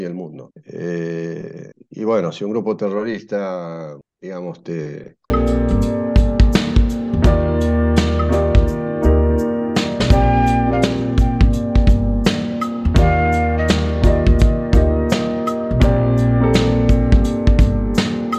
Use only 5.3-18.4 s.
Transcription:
5.30 5.66 A#1 medium
5.30 7.27 A#2 loud
5.30 7.24 A#3 loud
5.30 10.07 A#3 medium
5.30 7.27 C4 medium
5.30 7.21 G4 medium
5.30 7.26 G4 medium
5.30 6.11 A4 loud
5.30 7.27 D5 loud
5.30 10.07 D5 medium
5.30 high woodblock medium
5.46 closed hi-hat medium
5.46 shaker soft
5.68 5.81 G1 medium
5.68 closed hi-hat soft
5.82 closed hi-hat medium
5.82 shaker medium
6.16 6.48 G1 medium
6.16 kick medium
6.16 closed hi-hat medium
6.16 shaker soft
6.40 kick loud
6.53 snare loud
6.53 closed hi-hat medium
6.53 shaker medium
6.76 kick medium
6.89 closed hi-hat medium
6.89 shaker medium
7.13 7.24 E2 medium
7.22 8.52 D#2 loud
7.22 8.13 D#3 medium
7.22 8.14 A#3 loud
7.22 10.08 D#4 medium
7.22 8.15 F4 loud
7.22 10.09 F4 medium
7.22 8.15 G4 medium
7.22 10.08 G4 medium
7.22 kick loud
7.22 closed hi-hat medium
7.22 shaker medium
7.27 8.16 D5 loud
7.61 closed hi-hat medium
7.61 shaker medium
7.96 snare loud
7.96 closed hi-hat medium
7.96 shaker medium
8.19 high woodblock medium
8.29 8.92 D#3 medium
8.29 8.93 A#3 medium
8.29 8.93 F4 medium
8.29 8.94 G4 medium
8.29 closed hi-hat medium
8.29 shaker medium
8.34 8.94 D5 loud
8.55 8.66 D2 medium
8.55 kick medium
8.68 shaker medium
9.01 9.35 D2 medium
9.01 9.93 A#3 medium
9.01 9.92 D#4 medium
9.01 9.93 F4 medium
9.01 9.94 G4 medium
9.01 shaker medium
9.05 9.94 A#4 medium
9.39 shaker medium
9.76 snare loud
9.76 shaker medium
10.00 10.10 B1 medium
10.00 snare medium
10.08 11.38 A#1 medium
10.08 10.54 A#2 medium
10.08 10.55 A#3 medium
10.08 10.55 C4 medium
10.08 10.56 G4 medium
10.08 kick loud
10.08 closed hi-hat medium
10.08 shaker medium
10.12 10.56 D5 loud
10.12 10.74 G5 loud
10.46 closed hi-hat medium
10.46 shaker soft
10.67 11.80 A#2 medium
10.67 11.81 A#3 medium
10.67 11.81 C4 medium
10.67 11.82 G4 medium
10.72 11.83 D5 medium
10.72 10.82 F5 medium
10.82 snare loud
10.82 closed hi-hat medium
10.82 shaker medium
11.18 11.40 G5 medium
11.18 kick medium
11.18 closed hi-hat medium
11.18 shaker soft
11.41 11.52 G1 medium
11.41 kick medium
11.53 closed hi-hat medium
11.53 shaker medium
11.75 kick medium
11.87 12.20 G1 medium
11.87 kick medium
11.87 closed hi-hat medium
11.87 shaker soft
12.25 snare loud
12.25 closed hi-hat medium
12.25 shaker medium
12.61 closed hi-hat medium
12.61 high woodblock medium
12.61 shaker medium
12.85 12.96 E2 medium
12.94 14.23 D#2 loud
12.94 13.85 D#3 medium
12.94 13.86 A#3 medium
12.94 13.86 F4 medium
12.94 13.87 G4 medium
12.94 kick loud
12.94 closed hi-hat medium
12.94 shaker medium
12.99 13.87 D5 loud
12.99 13.59 F5 loud
13.32 closed hi-hat medium
13.32 shaker soft
13.58 13.68 D#5 medium
13.68 snare loud
13.68 closed hi-hat medium
13.68 shaker medium
14.02 14.64 D#3 medium
14.02 14.65 A#3 medium
14.02 14.65 F4 medium
14.02 14.66 G4 medium
14.02 14.26 D5 medium
14.02 kick medium
14.02 closed hi-hat medium
14.02 shaker medium
14.06 14.66 D#5 medium
14.27 14.38 D2 medium
14.27 kick medium
14.39 kick loud
14.39 closed hi-hat medium
14.39 shaker medium
14.72 15.06 D2 loud
14.72 15.64 A#3 medium
14.72 15.63 D#4 medium
14.72 15.64 F4 medium
14.72 15.65 G4 medium
14.72 kick medium
14.72 closed hi-hat medium
14.72 shaker soft
14.76 15.65 D#5 medium
15.10 snare loud
15.10 closed hi-hat medium
15.10 shaker medium
15.47 closed hi-hat medium
15.47 high woodblock medium
15.47 shaker medium
15.71 15.81 B1 medium
15.80 17.09 A#1 loud
15.80 16.26 A#2 loud
15.80 16.27 A#3 medium
15.80 18.39 A#3 medium
15.80 16.27 C4 medium
15.80 18.39 D4 medium
15.80 18.39 G4 medium
15.80 16.27 G4 loud
15.80 kick loud
15.80 closed hi-hat medium
15.80 shaker medium
15.84 16.28 D5 loud
16.18 closed hi-hat medium
16.18 shaker medium
16.39 17.52 A#2 medium
16.39 17.53 A#3 medium
16.39 17.53 C4 medium
16.39 17.54 G4 medium
16.44 17.54 A4 loud
16.54 snare loud
16.54 closed hi-hat medium
16.54 shaker medium
16.89 kick medium
16.89 closed hi-hat medium
16.89 shaker soft
17.12 17.24 G1 medium
17.12 kick medium
17.24 closed hi-hat medium
17.24 shaker medium
17.47 kick medium
17.59 17.91 G1 medium
17.59 kick medium
17.59 closed hi-hat medium
17.59 shaker soft
17.95 snare loud
17.95 closed hi-hat medium
17.95 shaker medium
18.32 closed hi-hat medium
18.32 high woodblock medium
18.32 shaker soft

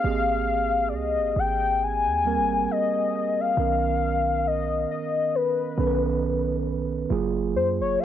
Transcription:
0.00 0.90 F5 loud
0.04 0.94 G#1 loud
0.04 1.34 A#3 medium
0.04 1.35 C4 medium
0.04 1.34 G4 medium
0.04 1.35 G#4 medium
0.89 1.19 C2 loud
0.89 0.96 D5 medium
0.94 1.38 D#5 loud
1.18 1.36 G#1 medium
1.36 2.08 G#1 medium
1.36 1.85 G5 loud
1.83 2.73 G#5 loud
2.06 2.39 D#2 medium
2.25 3.23 G3 medium
2.25 3.23 A#3 medium
2.25 3.24 C4 medium
2.25 3.24 A#4 medium
2.37 2.67 G#1 loud
2.71 3.42 D#5 loud
3.40 4.49 F5 loud
3.57 4.86 B1 loud
3.57 4.87 D#3 medium
3.57 4.87 B3 medium
3.57 4.88 C#4 medium
3.57 4.88 A#4 medium
4.47 4.91 D#5 loud
4.91 5.37 D#5 medium
5.35 6.67 B4 medium
5.78 7.06 B1 loud
5.78 6.76 D#3 medium
5.78 6.77 B3 medium
5.78 6.77 C#4 medium
5.78 5.87 A4 medium
5.87 6.81 B4 medium
7.10 7.56 F#1 loud
7.10 8.04 F#3 medium
7.10 8.04 A#3 medium
7.10 8.04 F4 medium
7.10 8.04 G#4 medium
7.55 7.81 F#2 medium
7.55 7.67 C5 medium
7.80 7.98 F#1 loud
7.80 8.01 C#5 medium
8.00 8.04 F5 loud

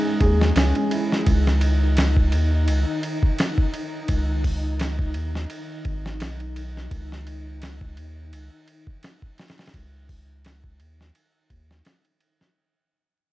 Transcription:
0.00 1.28 G#3 medium
0.00 0.56 C#4 medium
0.00 1.29 D#4 medium
0.00 0.21 G#4 medium
0.00 1.28 G#4 medium
0.21 0.52 D#2 medium
0.21 0.32 G#4 medium
0.21 kick medium
0.21 ride medium
0.42 snare soft
0.56 0.73 C#2 medium
0.56 0.74 C#4 medium
0.56 snare loud
0.56 ride medium
0.75 0.90 C#4 medium
0.75 ride soft
0.91 1.09 E4 medium
0.91 ride medium
1.12 snare soft
1.26 2.35 C#2 medium
1.26 12.58 D#4 medium
1.26 kick loud
1.26 ride medium
1.47 snare soft
1.61 ride medium
1.97 snare loud
1.97 ride medium
2.17 kick medium
2.32 2.70 D#2 medium
2.32 ride medium
2.68 2.85 C#2 medium
2.68 ride medium
3.03 ride medium
3.23 kick medium
3.38 snare loud
3.38 ride medium
3.58 kick medium
3.74 ride medium
4.08 5.16 C#2 medium
4.08 kick medium
4.08 ride medium
4.44 kick medium
4.44 open hi-hat medium
4.79 snare loud
4.79 ride medium
4.99 kick medium
5.14 5.46 D#2 medium
5.14 ride medium
5.35 snare soft
5.50 ride medium
5.85 6.22 G#1 medium
5.85 kick medium
5.85 ride medium
6.06 snare soft
6.20 6.88 B1 medium
6.20 snare loud
6.20 ride medium
6.40 ride soft
6.56 ride medium
6.77 snare soft
6.91 7.99 C#2 medium
6.91 kick loud
6.91 ride medium
7.12 snare soft
7.27 ride medium
7.62 snare loud
7.62 ride medium
7.81 kick medium
7.97 8.34 D#2 medium
7.97 ride medium
8.33 8.50 C#2 medium
8.33 ride medium
8.68 ride medium
8.87 kick medium
9.03 snare loud
9.03 ride medium
9.22 kick medium
9.38 snare medium
9.38 ride medium
9.48 snare medium
9.48 ride medium
9.58 snare medium
9.58 ride medium
9.66 snare medium
9.66 ride medium
9.74 10.82 C#2 medium
9.74 kick loud
9.74 ride medium
10.09 kick medium
10.09 open hi-hat medium
10.45 snare loud
10.45 ride medium
10.64 kick medium
10.80 11.11 D#2 medium
10.80 ride medium
11.01 snare soft
11.15 ride medium
11.50 11.82 D#2 medium
11.50 kick medium
11.50 ride medium
11.71 snare soft
11.85 snare loud
11.85 ride medium
12.05 ride soft
12.20 ride medium
12.41 snare soft

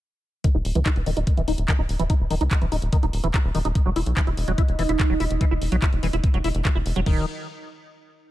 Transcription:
0.44 0.49 D#3 medium
0.44 kick loud
0.44 closed hi-hat medium
0.55 0.62 D#1 medium
0.55 0.57 D#4 medium
0.65 0.72 D#1 loud
0.65 open hi-hat loud
0.75 0.83 C#2 medium
0.75 0.80 E3 medium
0.75 closed hi-hat medium
0.86 0.90 D#4 medium
0.86 kick loud
0.86 clap loud
0.86 closed hi-hat medium
0.96 1.03 D#1 medium
0.96 closed hi-hat soft
1.06 1.14 D#1 loud
1.06 1.11 D#3 medium
1.06 open hi-hat medium
1.17 1.24 D#1 medium
1.17 1.19 D#4 medium
1.17 closed hi-hat medium
1.27 kick loud
1.27 closed hi-hat medium
1.37 1.45 D#1 medium
1.37 1.42 E3 medium
1.37 closed hi-hat soft
1.48 1.55 D#1 loud
1.48 1.52 D#4 medium
1.48 open hi-hat loud
1.58 1.65 D#1 loud
1.58 closed hi-hat medium
1.68 1.73 D#3 medium
1.68 kick loud
1.68 clap loud
1.68 closed hi-hat medium
1.79 1.86 D#1 medium
1.79 1.81 D#4 medium
1.89 1.96 D#1 loud
1.89 open hi-hat medium
1.99 2.07 D#1 medium
1.99 2.04 E3 medium
1.99 closed hi-hat medium
2.10 2.14 D#4 medium
2.10 kick loud
2.10 closed hi-hat medium
2.20 2.27 D#1 medium
2.30 2.38 D#1 loud
2.30 2.35 D#3 medium
2.30 open hi-hat loud
2.41 2.48 C#2 medium
2.41 2.43 D#4 medium
2.41 closed hi-hat medium
2.51 kick loud
2.51 clap loud
2.51 closed hi-hat medium
2.62 2.69 D#1 medium
2.62 2.66 E3 medium
2.62 closed hi-hat soft
2.72 2.79 D#1 loud
2.72 2.76 D#4 medium
2.72 open hi-hat loud
2.82 2.90 D#1 medium
2.82 closed hi-hat medium
2.93 2.97 D#3 medium
2.93 kick loud
2.93 closed hi-hat medium
3.03 3.10 D#1 medium
3.03 3.05 D#4 medium
3.03 closed hi-hat soft
3.13 3.21 D#1 medium
3.13 open hi-hat loud
3.24 3.31 D#1 medium
3.24 3.28 E3 medium
3.24 closed hi-hat medium
3.34 3.38 D#4 medium
3.34 kick loud
3.34 clap loud
3.34 closed hi-hat medium
3.44 3.52 D#1 medium
3.55 3.62 D#1 loud
3.55 3.59 D#3 medium
3.55 open hi-hat loud
3.65 3.72 D#1 medium
3.65 3.68 D#4 medium
3.65 closed hi-hat soft
3.75 7.11 D#4 medium
3.75 7.11 D#5 medium
3.75 kick loud
3.75 closed hi-hat medium
3.86 3.93 E1 medium
3.86 3.90 F#3 medium
3.96 4.03 E1 loud
3.96 4.00 E4 medium
3.96 open hi-hat loud
4.06 4.14 B1 medium
4.06 closed hi-hat medium
4.17 4.21 E3 medium
4.17 kick loud
4.17 clap loud
4.17 closed hi-hat medium
4.27 4.34 E1 medium
4.27 4.30 E4 medium
4.27 closed hi-hat soft
4.37 4.45 E1 loud
4.37 open hi-hat loud
4.48 4.55 E1 medium
4.48 4.52 F#3 medium
4.48 closed hi-hat medium
4.58 4.62 E4 medium
4.58 kick loud
4.58 closed hi-hat medium
4.68 4.76 E1 medium
4.68 closed hi-hat soft
4.79 4.86 E1 loud
4.79 4.83 E3 medium
4.79 open hi-hat loud
4.89 4.96 E1 medium
4.89 4.92 E4 medium
4.89 closed hi-hat medium
4.99 kick loud
4.99 clap loud
4.99 closed hi-hat medium
5.10 5.17 E1 medium
5.10 5.14 F#3 medium
5.20 5.28 E1 loud
5.20 5.24 E4 medium
5.20 open hi-hat medium
5.31 5.38 E1 medium
5.31 closed hi-hat medium
5.41 5.45 E3 medium
5.41 kick loud
5.41 closed hi-hat medium
5.51 5.59 E1 medium
5.51 5.54 E4 medium
5.62 5.69 E1 medium
5.62 open hi-hat loud
5.72 5.79 B1 medium
5.72 5.76 F#3 medium
5.72 closed hi-hat medium
5.82 5.87 E4 medium
5.82 kick loud
5.82 clap loud
5.82 closed hi-hat medium
5.93 6.00 E1 medium
5.93 closed hi-hat soft
6.03 6.10 E1 loud
6.03 6.07 E3 medium
6.03 open hi-hat loud
6.13 6.21 E1 medium
6.13 6.16 E4 medium
6.13 closed hi-hat medium
6.24 kick loud
6.24 closed hi-hat medium
6.34 6.41 E1 medium
6.34 6.38 F#3 medium
6.34 closed hi-hat soft
6.44 6.52 E1 loud
6.44 6.49 E4 medium
6.44 open hi-hat loud
6.55 6.62 E1 loud
6.55 closed hi-hat soft
6.65 6.69 E3 medium
6.65 kick loud
6.65 clap loud
6.65 closed hi-hat medium
6.75 6.83 E1 medium
6.75 6.78 E4 medium
6.86 6.93 E1 loud
6.86 open hi-hat loud
6.96 7.03 E1 medium
6.96 7.00 F#3 medium
6.96 closed hi-hat soft
7.06 7.26 D#1 loud
7.06 7.26 D#3 loud
7.06 kick loud
7.06 crash medium

